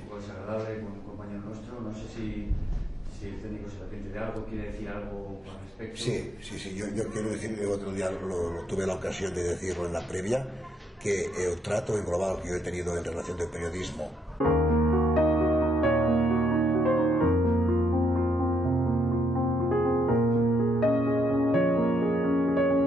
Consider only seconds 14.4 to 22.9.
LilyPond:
\new Staff \with { instrumentName = "Grand piano" } { \time 4/4 \key bes \minor \tempo 4 = 84 << { bes'4 ees''4 des''4. c''8 | bes'2. r8 aes'8 | bes'4 ees''4 des''4. des''8 | } \\ { \tuplet 3/2 { ees,8 bes8 ges'8 ees'8 ges'8 ees'8 bes,8 bes8 ges'8 ees'8 ges'8 ees'8 } | \tuplet 3/2 { f,8 bes8 f'8 c'8 f'8 c'8 c8 bes8 f'8 c'8 f'8 c'8 } | \tuplet 3/2 { bes,8 bes8 aes'8 des'8 aes'8 des'8 f8 bes8 aes'8 des'8 aes'8 des'8 } | } >> }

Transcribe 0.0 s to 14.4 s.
un poco desagradable con un compañero nuestro. No sé si, si el técnico se arrepiente de algo, quiere decir algo al respecto. Sí, sí, sí. Yo, yo quiero decir, otro día lo, lo tuve la ocasión de decirlo en la previa, que el trato global que yo he tenido en relación del periodismo